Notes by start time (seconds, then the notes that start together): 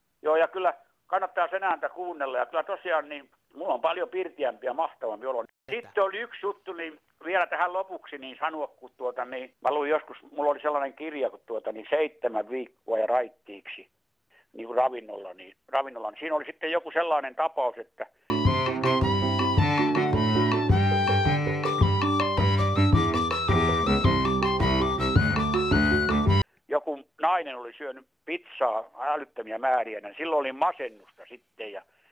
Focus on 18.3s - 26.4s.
Already playing: A3 D4
18.30 F#4 B5
18.45 C3 C6, bodhran
18.66 C4 E4 G4, bodhran
18.83 C3 C4 E4 G4 C6, bodhran
19.01 G2 G3 B5, bodhran
19.21 C4 E4 G4, bodhran
19.39 C4 E4 G4, bodhran
19.57 D3 A5, bodhran
19.78 A3 D4 F#4, bodhran
19.95 D3 A3 D4 F#4 F#5, bodhran
20.13 A2 A3 B5, bodhran
20.34 A3 D4 F#4, bodhran
20.52 A3 D4 F#4 A5, bodhran
20.69 G2 G3 G5, bodhran
20.90 G4 A4 B4
21.07 G2 G4 A4 B4, bodhran
21.25 D3, bodhran
21.46 G4 A4 B4, bodhran
21.64 G4 A4 B4 D6, bodhran
21.81 G2 G3 B5, bodhran
22.02 D4 D6, bodhran
22.20 D5 C6, bodhran
22.37 G2 B4 B5, bodhran
22.48 bodhran
22.58 D5 D6, bodhran
22.76 G2 D4 E6
22.92 E2 E3 D6, bodhran
23.14 B3 D6, bodhran
23.31 B4 E6, bodhran
23.48 E2 G4 D6, bodhran
23.59 bodhran
23.69 B4, bodhran
23.86 C#2 B3 E6
24.04 C2 C3 C6, bodhran
24.25 G3 D6, bodhran
24.42 G4 C6, bodhran
24.60 C2 E4 B5, bodhran
24.71 bodhran
24.80 G4 D6
24.98 C2 G3 E6
25.15 D2 D3 F#6, bodhran
25.36 A3 D6, bodhran
25.54 F#4 E6, bodhran
25.71 D2 D4 F#6, bodhran
25.82 bodhran
25.91 F#4, bodhran
26.09 D2 A3 D6, bodhran
26.26 G2 G3 B5, bodhran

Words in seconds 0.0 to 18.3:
Joo, ja kyllä kannattaa sen ääntä kuunnella, ja kyllä tosiaan niin, mulla on paljon pirtiämpi ja mahtavampi olo. Sitten oli yksi juttu, niin vielä tähän lopuksi niin sanoa, kun tuota, niin, mä luin joskus, mulla oli sellainen kirja, kun tuota, niin seitsemän viikkoa ja raittiiksi niin kuin ravinnolla, niin, ravinnolla, niin siinä oli sitten joku sellainen tapaus, että